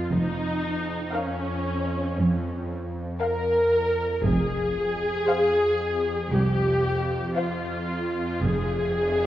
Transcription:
Already playing: F4
0.09 F1 F2 D#4
1.14 C#4 A#4 F5
2.18 F2
3.21 A#4 F5
4.24 F1 F2 G#4, taiko
5.28 C5 F5
6.32 C2 G4
7.37 F4 C5 F5
8.42 F1 F2 G#4, cymbal swell

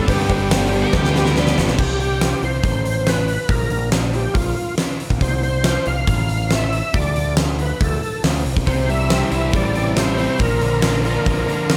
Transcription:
Already playing: G3 D4 G4 B5
0.07 G2 D3 G3 B3 G4 B4, kick, open hi-hat, cowbell
0.11 D4 G4
0.30 G1 G3 B3 D4 G4, kick, cowbell
0.51 G2 D3 G3 B3 D4 G4, snare, open hi-hat, cowbell
0.72 G3 B3 D4 G4
0.82 B3 D4 G4 A#4
0.87 G3
0.93 D2 G2 D3 G3 B3 D4 G4, kick, snare, cowbell
1.05 G3 B3 D4 G4, snare
1.11 F4 B4
1.15 G3 B3 D4 G4, snare, cowbell
1.24 D4 G4 A#4, snare
1.28 G3 B3
1.36 G2 D3 G3 B3 D4 G4 B4, snare, cowbell
1.40 G4
1.47 snare
1.57 G1 G3 B3 D4, snare
1.62 G4
1.68 B1, snare
1.79 C2 G4, kick, crash
2.00 G4, open hi-hat
2.21 snare, open hi-hat
2.43 C2 C5, open hi-hat
2.63 A1, kick, open hi-hat
2.85 open hi-hat
3.07 B4, snare, open hi-hat
3.28 open hi-hat
3.49 A#1 A#4, kick, open hi-hat
3.70 A#1, open hi-hat
3.92 snare, open hi-hat
4.13 G4, open hi-hat
4.34 A#1 F4, kick, open hi-hat
4.56 open hi-hat
4.78 snare, open hi-hat
5.00 open hi-hat
5.10 A#1, kick
5.21 C2 C5, kick, open hi-hat
5.43 C5, open hi-hat
5.64 snare, open hi-hat
5.85 C2 F5, open hi-hat
6.07 A1, kick, open hi-hat
6.29 open hi-hat
6.51 snare, open hi-hat
6.55 E5
6.72 open hi-hat
6.94 D2 D5, kick, open hi-hat
7.16 D2, open hi-hat
7.37 snare, open hi-hat
7.59 B4, open hi-hat
7.81 D2 A4, kick, open hi-hat
8.03 open hi-hat
8.24 D2, snare, open hi-hat
8.45 C2, open hi-hat
8.57 kick
8.66 C2 C3 G3 C4 E4 G4 C5, kick, open hi-hat
8.88 E3 G3 C4 E4 G4 E5, open hi-hat
9.10 C3 G3 C4 E4 G4, snare, open hi-hat
9.30 C2 G3 C4 E4 G4 E5, open hi-hat
9.41 C4 E4 G4
9.51 A1 C3 G3 C4 E4 G4, kick, open hi-hat
9.56 D5
9.62 C4 E4 G4
9.73 C3 G3 C4 E4 G4, open hi-hat
9.95 G3 E4 C5, snare, open hi-hat
10.17 G3 C4 E4 G4, open hi-hat
10.27 C4 E4 G4
10.38 A#1 A#2 D3 F3 A#3 D4 A#4, kick, open hi-hat
10.42 F3
10.59 A#1 D3 F3 A#3 D4 A#4, open hi-hat
10.82 A#2 D3 F3 A#3 D4 A#4, snare, open hi-hat
11.02 F3 A#3 D4 F4 A#4, open hi-hat
11.14 F3 A#3 D4 A#4
11.25 A#1 A#2 D3 F3 A#3 D4 A#4, kick, open hi-hat
11.37 F3 A#3 D4 A#4
11.47 D3 F3 A#3 D4 A#4, open hi-hat
11.67 F3 F4, snare, open hi-hat

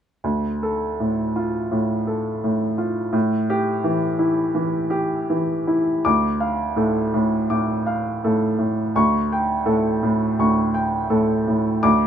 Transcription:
0.24 D2
0.63 A4
1.00 A2
1.36 F4
1.71 A2
2.07 A4
2.44 A2
2.78 F4
3.13 A2
3.50 G4
3.84 E3
4.19 E4
4.55 E3
4.90 G4
5.30 E3
5.67 E4
6.05 D2 D6
6.40 F5
6.76 A2 A4
7.14 A2
7.50 A2 D6
7.86 F5
8.24 A2 A4
8.58 A2
8.96 D2 C#6
9.32 G5
9.66 A2 A4
10.03 A2
10.39 D2 C#6
10.74 G5
11.10 A2 A4
11.48 A2
11.83 D2 D6

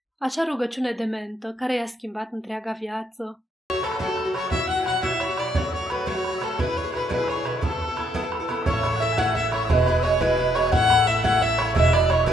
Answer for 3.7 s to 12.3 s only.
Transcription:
Already playing: C#5
3.71 A3 F#4 C#5
3.75 F#3
3.81 C#3 F#3 A3 F#4 A4, bodhran
3.91 bodhran
3.96 C#3 B4, bodhran
4.00 F#3 A3 F#4 A4
4.07 F#3 A3 F#4
4.17 bodhran
4.25 F#3 A3 F#4
4.34 C#3 F#3 A3 F#4 C#5, bodhran
4.48 B2 E5 F#5, bodhran
4.52 F#3 E4 F#4 E5
4.59 F#3 E4 F#4
4.69 F#5, bodhran
4.77 F#3 E4 F#4
4.83 B2 F#3 F#5 G#5, bodhran
4.87 E4 F#4
5.02 B2 F#3 E4 F#4 E5, bodhran
5.12 F#3 E4 F#4
5.20 C#5, bodhran
5.29 F#3 E4 F#4
5.37 B2 F#3 E4 F#4 D5, bodhran
5.54 C#3 F#3 A3 F#4 C#5, bodhran
5.63 F#3 A3 F#4
5.69 E5, bodhran
5.73 C#5
5.81 F#3 A3 F#4
5.86 C#3 B4 E5, bodhran
5.91 F#3 A3 F#4 B4
6.06 C#3 F#3 A3 F#4 C#5, bodhran
6.14 F#3 A3 F#4
6.24 bodhran
6.32 F#3 A3 F#4
6.38 C#3 F#3 A3 E5, bodhran
6.42 F#4 A4
6.57 B2 D3 E4 G#4 B4 C#5, bodhran
6.67 D3 E4 G#4
6.76 C#5, bodhran
6.84 D3 E4 G#4
6.91 B2 D3 E4 G#4 B4 C#5, bodhran
7.08 B2 D3 E4 G#4 B4 C#5, bodhran
7.18 D3 E4 G#4
7.24 E5, bodhran
7.28 C#5
7.36 D3 E4 G#4
7.44 B2 D3 E4 G#4 B4, bodhran
7.58 C#3 B3 C#5
7.62 E4 A4, bodhran
7.70 B3 E4 A4
7.78 B4 C#5, bodhran
7.86 E4 A4
7.90 B3
7.96 C#3 B3 E4 A4, bodhran
8.04 G#4 A4
8.14 C#3 B3 E4 A4, bodhran
8.22 B3 E4 A4
8.32 bodhran
8.40 B3 E4 A4
8.48 C#3 B3 E4 A4, bodhran
8.63 A1 C#3 C#5 E5, bodhran
8.67 A3 E4 A4 C#5
8.83 C#3 A3 E4 A4, bodhran
8.96 E5 F#5
9.00 C#3 A3 E4 A4 E5
9.13 G#5
9.17 C#3 A3 E4 A4 F#5, bodhran
9.30 E5 G#5
9.34 C#3 A3 E4 A4 E5, bodhran
9.48 C#3 C#5 F#5
9.52 A3 E4 A4 C#5, bodhran
9.65 B4 E5
9.69 E1 B2 G#3 E4 G#4 B4, bodhran
9.82 B4 C#5, bodhran
9.87 B2 G#3 E4 G#4 B4
10.00 B2 C#5 E5
10.04 G#3 E4 G#4 C#5
10.20 B2 G#3 E4 G#4 B4, bodhran
10.37 B2 G#3 E4 G#4, bodhran
10.54 B2 G#3 E4 G#4 C#5, bodhran
10.67 G#5
10.72 A1 C#3 A3 E4 A4 F#5, bodhran
10.89 C#3 A3 E4 A4, bodhran
11.06 C#3 A3 E4 A4 E5
11.24 C#3 A3 E4 A4 F#5, bodhran
11.38 C#3 A3 E5 G#5, bodhran
11.42 E4 A4 E5
11.58 C#3 A3 E4 A4 C#5, bodhran
11.75 E1 B2 G#3 E4 G#4 E5, bodhran
11.89 B2 G#3 E4 G#4 D5 F#5, bodhran
11.93 D5
12.06 B2 G#3 E5, bodhran
12.10 E4 G#4 C#5
12.24 B2 G#3 E4 G#4 B4 E5, bodhran

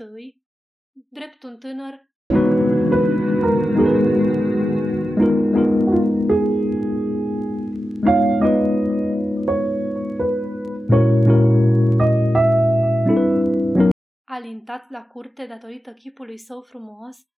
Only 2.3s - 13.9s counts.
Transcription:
Already playing: C#5
2.31 D#3 G#3 B3 D#4 F#4
2.35 B4
2.92 B4
3.43 A#4
3.75 G#3 B3 D#4 F#4 G#4
3.80 A#4
3.86 B4
5.17 G#3 B3 D#4 F4
5.22 A#4
5.53 G#3 B3 D#4 F4
5.58 A#4
5.87 F#4
5.92 F4
6.29 G#4
8.03 G#3 B3 D#4 F4 F5
8.08 C#5
8.40 G#3 B3 D#4 F4 D#5
8.45 B4
9.48 C#5
10.19 B4
10.89 A#2 G#3 C#4 E4 F#4 C#5
10.94 A#4
11.25 A#2 G#3 C#4 E4 F#4
11.30 A#4
12.00 D#5
12.35 E5
13.05 G3 C4 D4 E4
13.10 A4
13.16 B4
13.75 F#3 B3 C#4 D#4
13.80 A#4

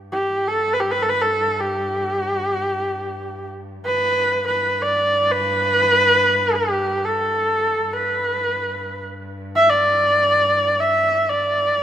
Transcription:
Already playing: G2
0.12 G4
0.48 A4
0.73 B4
0.80 G4
0.91 B4
1.02 A4
1.09 B4
1.22 A4
1.60 G4
3.86 G2 B4
4.48 B4
4.83 D5
5.32 B4
6.54 G4
7.05 A4
7.82 G2
7.93 B4
9.56 E5
9.69 D5
10.80 E5
11.29 D5
11.78 G2

